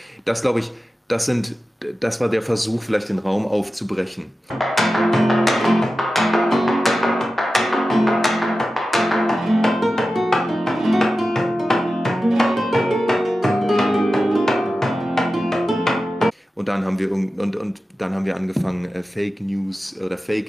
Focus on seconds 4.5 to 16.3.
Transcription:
4.78 F3 A3 C4 F4, cajon bass, cajon slap, clap
4.96 F3 A3 C4 F4
5.12 F2 C3 F3 A3 C4 F4, cajon bass
5.47 C3 F3 A3 C4 F4, cajon slap, clap
5.52 C3 F3 C4 F4
5.56 C3 A3 C4 F4
5.60 F3 A3 C4 F4
5.64 F2 C3 F3 A3 C4 F4, clap
5.82 muted nylon-string guitar stroke, cajon bass
6.16 F3 A3 C4 F4, cajon slap, clap
6.33 F3 A3 C4 F4, clap
6.50 F#2 C#3 F#3 A#3 C#4 F#4, cajon bass, cajon slap
6.68 F#3 A#3 C#4 F#4, cajon slap
6.86 F#3 A#3 C#4 F#4, cajon slap, clap
7.03 F#3 A#3 C#4 F#4, clap
7.20 muted nylon-string guitar stroke, cajon bass, cajon slap
7.55 F#3 A#3 C#4 F#4, cajon slap, clap
7.73 F#3 A#3 C#4 F#4, clap
7.90 F2 C3 F3 A3 C4 F4, cajon bass, cajon slap
8.07 F3 A3 C4 F4, cajon slap
8.24 F3 A3 C4 F4, cajon slap, clap
8.42 F3 A3 C4 F4, clap
8.59 muted nylon-string guitar stroke, cajon bass, cajon slap
8.93 F3 A3 C4 F4, cajon slap, clap
9.11 F3 A3 C4 F4, clap
9.28 F2 C3 F3 A3 C4 F4, cajon bass, cajon slap
9.33 F3 A3 C4 F4
9.37 C3 F3 A3 C4 F4
9.41 C3 F3 A3 C4 F4
9.46 F2 C3 F3 A3 C4 F4, cajon slap
9.63 F3 A3 C4 F4 C5, cajon slap
9.82 A#4
9.98 A4, muted nylon-string guitar stroke, cajon bass, cajon slap
10.16 F#4
10.32 F3 A3 C4 F4, cajon bass, cajon slap
10.49 F3 A3 C4 D#4 F4
10.66 F2 C3 F3 A3 C4 F4, cajon bass, cajon slap
10.75 C3 F3 A3 C4 F4
10.79 C3 F3 A3 C4 F4
10.83 F2 C3 F3 A3 C4 F4, cajon slap
10.93 F#4
11.00 F4, cajon slap
11.18 F4
11.35 muted nylon-string guitar stroke, cajon bass
11.59 D#4
11.70 F3 A3 C4 F4, cajon bass, cajon slap
11.87 F3 A3 C4 F4
12.05 F#3, muted nylon-string guitar stroke, cajon bass
12.22 A#3
12.30 C#3 F#3 A#3 C#4 F#4
12.35 C#3 F#3 A#3 C#4 F#4
12.39 F#2 C#3 F#3 A#3 C#4 F#4 C#5, cajon slap
12.57 F#3 A#3 C#4 F#4 C5
12.73 F#2 C#3 F#3 A#3 C#4 F#4 A#4, cajon bass
12.91 F#3 A#3 C#4 F#4 A4
13.08 F#4, muted nylon-string guitar stroke, cajon slap
13.25 F4
13.42 G#2 G4, muted nylon-string guitar stroke, cajon bass
13.61 D#3
13.69 D#3 G#3 C4 D#4 G#4
13.74 D#3 G#3 C4 D#4 G#4
13.78 G#2 D#3 G#3 C4 D#4 G#4, cajon slap
13.94 G#3 C4 D#4 G4 G#4
14.13 G#2 D#3 G#3 C4 D#4 G#4, cajon bass, cajon slap
14.30 G#3 C4 D#4 G#4
14.35 F4
14.48 G#2 G4, muted nylon-string guitar stroke, cajon slap
14.65 G2
14.82 F2 C3 F3 A3 C4 F4, cajon bass
15.00 F3
15.16 F3 A3 C4 F4, cajon slap
15.34 F3 A3 C4 F4
15.52 muted nylon-string guitar stroke, cajon bass, cajon slap
15.68 F3 A3 C4 F4 A4
15.86 F3 A3 C4 F4, cajon bass, cajon slap
16.20 F2 C3 F3 A3 C4 F4 A#4, cajon bass, cajon slap

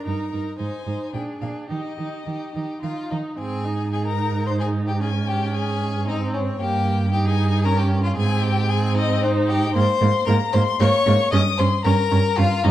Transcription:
0.05 G2 D#4 A#4 A#5
0.31 G2 D#4 A#4
0.59 G#2 D#4 C5 G#5
0.85 G#2 D#4 C5
1.12 A#2 D4 G#4 G5
1.41 A#2 D4 G#4 F5
1.69 D#3 D#4 G4 D#5
1.97 D#3 D#4 G4
2.25 D#3 D#4 G4
2.54 D#3 D#4 G4
2.81 D#3 D#4 F4 F5
3.10 D#3 D#4 D#5
3.38 G#2 C4 G#4 G#5
3.65 D#4
3.92 D#4 G#4 G#5
4.06 A#4 A#5
4.47 C5 C6
4.60 G#4 G#5
4.87 G4 G5
5.00 C#4 G#4 G#5
5.27 G4 G5
5.53 G#4 G#5
6.07 C4 D#4 D#5
6.34 C#4 C#5
6.60 G2 A#3 G4 G5
7.12 D#4 G4 G5
7.26 G#4 G#5
7.64 C#4 A#4 A#5
7.78 G4 G5
8.03 F4 F5
8.16 G#2 C4 G#4 G#5
8.43 G4 G5
8.69 C4 G#4 G#5
8.95 D#4 D#5
9.22 C4 D#4 C5
9.48 G4 G5
9.74 G#2 A#3 C5 C6
10.01 G#2 A#3
10.26 G#2 A#3 A#4 A#5
10.53 G#2 A#3 C5 C6
10.80 G#2 A#3 C#5 C#6
11.06 G#2 A#3
11.31 G2 C#4 D#5 D#6
11.58 G2 C#4 C5 C6
11.84 G2 C#4 A#4 A#5
12.11 G2 C#4
12.37 G2 C#4 F4 F5
12.64 G2 C#4 D#4 D#5

